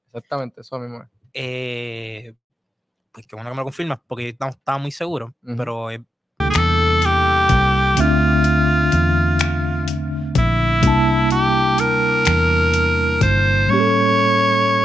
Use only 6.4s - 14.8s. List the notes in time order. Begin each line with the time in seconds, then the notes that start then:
Already playing: D2 C3 G3 A#3 D4 E4 A4
6.50 G#4, closed hi-hat
6.55 E2 A4, finger snap
7.02 G4, closed hi-hat
7.49 C2, kick, closed hi-hat
7.95 D2 D3 A3 C4, closed hi-hat
8.00 D4 F4 E5
8.44 closed hi-hat
8.92 E2, closed hi-hat
9.39 finger snap, closed hi-hat
9.88 closed hi-hat
10.35 A#1 E4, kick, closed hi-hat
10.81 C2 C3 G3 A#3 D4, kick, closed hi-hat
10.86 E4 A5
11.30 G4, closed hi-hat
11.78 D2 A#4, closed hi-hat
12.25 E2, finger snap, closed hi-hat
12.74 closed hi-hat
13.21 G1 C5, kick, closed hi-hat
13.67 A2 G3 A#3 C#5
13.72 C#4 G4
13.80 A4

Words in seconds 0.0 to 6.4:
Exactamente, eso mismo. es. Eh, pues qué bueno que me lo confirmas, porque no estaba muy seguro, Ujú. pero eh,